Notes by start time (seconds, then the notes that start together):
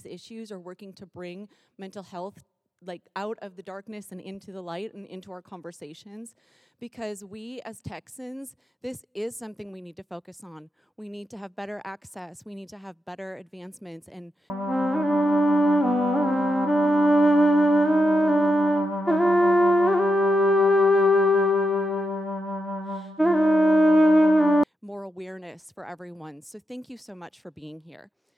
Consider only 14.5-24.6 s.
Already playing: G3
14.63 C4
14.95 D#4
15.03 D4
15.84 B3
16.16 D4
16.25 C4
16.67 D4
17.86 D#4
18.28 D4
19.07 F4
19.11 D#4
19.20 F4
19.88 G4
19.94 F4
19.99 G4
23.19 G3 D#4
23.25 F4
23.34 D#4
24.41 D4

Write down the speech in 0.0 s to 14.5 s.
issues or working to bring mental health like out of the darkness and into the light and into our conversations because we as Texans this is something we need to focus on. We need to have better access, we need to have better advancements and